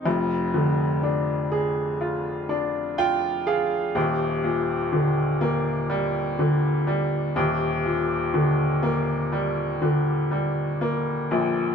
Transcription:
\new Staff \with { instrumentName = "Upright piano" } { \clef bass \time 4/4 \key ees \major \tempo 4 = 62 <f,, f,>8 d8 d'8 aes'8 f'8 d'8 <f' g''>8 <aes' f''>8 | <ees,, ees,>8 bes,8 d8 bes8 g8 d8 g8 <ees,, ees,>8 | bes,8 d8 bes8 g8 d8 g8 bes8 <bes,, bes,>8 | }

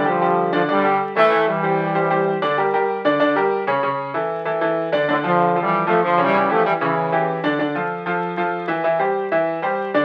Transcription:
<<
  \new Staff \with { instrumentName = "Grand piano" } { \time 4/4 \key d \minor \tempo 4 = 191 <g g' a'>8 <g g' a'>4 <d d' d''>8 <d d' d''>8 <g g' a'>4 <e e' e''>8 | <e e' e''>4 <g g' c''>4 <g g' c''>8 <g g' c''>4 <d d' d''>8 | <g g' bes'>8 <g g' bes'>4 <d d' d''>8 <d d' d''>8 <g g' bes'>4 <cis cis' cis''>8 | <cis cis' cis''>4 <e e' a'>4 <e e' a'>8 <e e' a'>4 <d d' d''>8 |
<d d' d''>8 <f f' a'>4 <f f' a'>4 <f f' a'>4 <cis cis' cis''>8 | <cis cis' cis''>8 <e e' g'>4 <cis cis' cis''>4 <e e' g'>4 <d d' d''>8 | <d d' d''>8 <f f' a'>4 <f f' a'>4 <f f' a'>4 <e e' e''>8 | <e e' e''>8 <g g' c''>4 <e e' e''>4 <g g' c''>4 <d d' d''>8 | }
  \new Staff \with { instrumentName = "Trombone section" } { \clef bass \time 4/4 \key d \minor <d f>4. <d f>8 <d g>4 r8 <e a>8~ | <e a>8 <e g>2. r8 | r1 | r1 |
<a, d>8 <d f>8~ \tuplet 3/2 { <d f>4 <e g>8~ } <e g>8 <f a>8 \tuplet 3/2 { <d f>4 <e g>8~ } | <e g>8 <f a>8 <e g>8 <cis e>2 r8 | r1 | r1 | }
>>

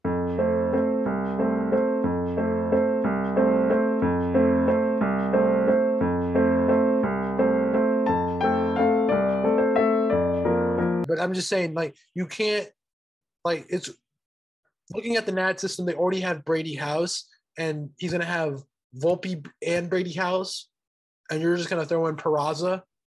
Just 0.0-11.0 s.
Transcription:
\new Staff \with { instrumentName = "Upright piano" } { \time 3/4 \key f \major \tempo 4 = 179 << { r2. | r2. | r2. | r2. |
r2. | r2. | r2. | r2. |
a''4 g''4 f''4 | d''4. c''8 e''4 | d''2. | } \\ { f,4 <a c' c''>4 <a c' c''>4 | c,4 <a c' c''>4 <a c' c''>4 | f,4 <a c' c''>4 <a c' c''>4 | c,4 <a c' c''>4 <a c' c''>4 |
f,4 <a c' c''>4 <a c' c''>4 | c,4 <a c' c''>4 <a c' c''>4 | f,4 <a c' c''>4 <a c' c''>4 | c,4 <a c' c''>4 <a c' c''>4 |
f,4 <a c' a'>4 <a c' a'>4 | c,4 <a c' a'>4 <a c' a'>4 | f,4 <f bes bes'>4 <f bes bes'>4 | } >> }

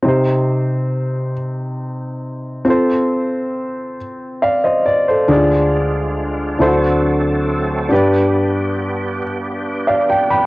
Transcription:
<<
  \new Staff \with { instrumentName = "Grand piano" } { \time 6/8 \key c \minor \tempo 4. = 46 << { r2. | r2 <d'' f''>16 <c'' ees''>16 d''16 <a' c''>16~ | <a' c''>16 r2 r8. | r2 r16 <d'' f''>16 g''16 <g'' b''>16 | } \\ { <c' ees' g' c''>2. | <c' f' a' c''>2. | <d' ees' f' aes' d''>4. <d' e' fis' a' c''>4. | <d' g' b' d''>2. | } >> }
  \new Staff \with { instrumentName = "Grand piano" } { \clef bass \time 6/8 \key c \minor c4. r4. | r2. | d4. d4. | g,4. r4. | }
  \new Staff \with { instrumentName = "Tonewheel organ" } { \time 6/8 \key c \minor r2. | r2. | d'2.~ | d'2. | }
  \new Staff \with { instrumentName = "Tonewheel organ" } { \time 6/8 \key c \minor r2. | r2. | <aes f'>4. <fis a c' a'>4. | <b g'>2. | }
  \new Staff \with { instrumentName = "Fingered electric bass" } { \clef bass \time 6/8 \key c \minor r2. | r2. | d,4. d,4. | r2. | }
>>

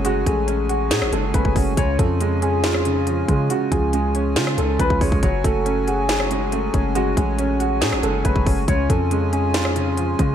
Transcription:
<<
  \new Staff \with { instrumentName = "Grand piano" } { \time 4/4 \key fis \minor \tempo 4 = 139 fis'8 gis'2 a'8 b'8 r8 | cis''8 a'4 gis'2~ gis'8 | fis'8 gis'2 a'8 b'8 cis''8 | cis''8 a'4 gis'2~ gis'8 |
fis'8 gis'2 a'8 b'8 r8 | cis''8 a'4 gis'2~ gis'8 | }
  \new Staff \with { instrumentName = "Harmonium" } { \time 4/4 \key fis \minor << { <fis fis' gis''>1 | <cis eis'>1~ | <cis eis'>1 | <fis fis'>1~ |
<fis fis'>1 | <cis eis' gis''>1 | } \\ { cis'1~ | cis'1~ | cis'1 | cis'1~ |
cis'1 | cis'1 | } >> }
  \new Staff \with { instrumentName = "Felt piano" } { \time 4/4 \key fis \minor <gis a cis' gis'>8 a8 cis'8 fis'8 gis'8 gis8 a8 cis'8 | cis8 eis8 gis8 cis'8 eis'8 cis8 eis8 gis8 | cis8 eis8 gis8 cis'8 eis'8 cis8 eis8 gis8 | fis8 a8 cis'8 fis'8 gis'8 gis8 a8 cis'8 |
gis8 a8 cis'8 fis'8 gis'8 gis8 a8 cis'8 | cis8 eis8 gis8 cis'8 eis'8 cis8 eis8 gis8 | }
  \new Staff \with { instrumentName = "808-style bass" } { \clef bass \time 4/4 \key fis \minor fis,,8 a,,4. a,16 a,,16 fis,,8 fis,,16 fis,,16 fis,,8 | cis,8 eis,2. cis8 | r8 cis,4. cis8 cis,8 cis,16 cis,16 cis,16 cis,16 | fis,,8 fis,,2. fis,,8~ |
fis,,8 a,,4. a,16 a,,16 fis,,8 fis,,16 fis,,16 fis,,8 | cis,8 eis,2. cis8 | }
  \new DrumStaff \with { instrumentName = "Drums" } \drummode { \time 4/4 hh8 <hh bd>8 hh8 hh8 <hh sn>16 ss16 hh8 <hh bd>16 bd16 <hho bd>8 | <hh bd>8 <hh bd>8 hh8 hh8 <hh sn>16 ss16 hh8 hh8 <hh bd>8 | hh8 <hh bd>8 hh8 hh8 <hh sn>16 ss16 hh8 <hh bd>16 bd16 <hho bd>16 bd16 | <hh bd>8 <hh bd>8 hh8 hh8 <hh sn>16 ss16 hh8 hh8 <hh bd>8 |
hh8 <hh bd>8 hh8 hh8 <hh sn>16 ss16 hh8 <hh bd>16 bd16 <hho bd>8 | <hh bd>8 <hh bd>8 hh8 hh8 <hh sn>16 ss16 hh8 hh8 <hh bd>8 | }
>>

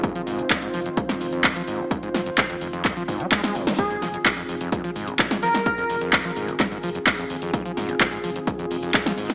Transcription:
<<
  \new Staff \with { instrumentName = "Digital synth lead" } { \time 4/4 \key f \minor \tempo 4 = 128 r1 | r1 | aes'16 r2. r16 bes'16 bes'16 | bes'16 bes'16 r2. r8 |
r1 | }
  \new Staff \with { instrumentName = "Analog synth pad" } { \time 4/4 \key f \minor <ees c' f' c''>1~ | <ees c' f' c''>1 | <ees c' f' aes'>1~ | <ees c' f' aes'>1~ |
<ees c' f' aes'>1 | }
  \new Staff \with { instrumentName = "Acid bass" } { \clef bass \time 4/4 \key f \minor f,16 f16 aes,16 f,,16 f,16 aes,16 f16 f,16 f,16 f,16 f,16 f,16 f,16 f16 aes,16 f,,16 | f,16 aes,16 f16 f,16 f,16 f,16 f,16 f,16 f,16 f16 aes,16 aes16 aes16 aes16 f,16 f16 | f,16 aes,16 f16 f,16 f,16 f,16 f,16 f,16 f,16 f16 aes,16 f,,16 f,16 aes,16 f16 f,16 | f,16 f,16 f,16 f,16 f,16 f16 aes,16 f,,16 f,16 aes,16 f16 f,16 f,16 f,16 f,16 f,16 |
f,16 f16 aes,16 f,,16 f,16 aes,16 f16 f,16 f,16 f,16 f,16 f,16 r16 f16 aes,16 f,,16 | }
  \new Staff \with { instrumentName = "Analog synth bass" } { \clef bass \time 4/4 \key f \minor r8 f,,8 r8 f,,8 r8 f,,8 r8 ees,,8 | r8 f,,8 r8 f,,8 r8 f,,8 r8 f,,8 | r8 f,,8 r8 f,,8 r8 f,,8 r8 ees,,8 | r8 f,,8 r8 f,,8 r8 f,,8 r8 ees,,8 |
r8 f,,8 r8 f,,8 r8 f,,8 r8 ees,,8 | }
  \new DrumStaff \with { instrumentName = "Drums" } \drummode { \time 4/4 <hh bd>16 hh16 hho16 hh16 <hc hh bd>16 hh16 hho16 hh16 <hh bd>16 <hh sn>16 hho16 hh16 <hc hh bd>16 hh16 hho8 | <hh bd>16 hh16 <hho sn>16 hh16 <hc hh bd>16 hh16 hho16 hh16 <hc hh bd>16 hh16 <hho bd>16 hh16 <hc hh bd>16 <hh sn>16 hho16 <hh sn>16 | <hh bd>16 hh16 <hho sn>16 hh16 <hc hh bd>16 hh16 hho16 hh16 <hh bd>16 hh16 hho16 hh16 <hc hh bd>16 <hh sn>16 hho16 <hh sn>16 | <hh bd>16 hh16 hho16 hh16 <hc hh bd>16 hh16 hho16 hh16 <hc hh bd sn>16 hh16 hho16 hh16 <hc hh bd>16 hh16 hho16 hh16 |
<hh bd>16 hh16 <hho sn>16 hh16 <hc hh bd>16 hh16 hho16 hh16 <hh bd>16 hh16 hho16 hh16 <hc hh bd>16 <hh sn>16 hho16 <hh sn>16 | }
>>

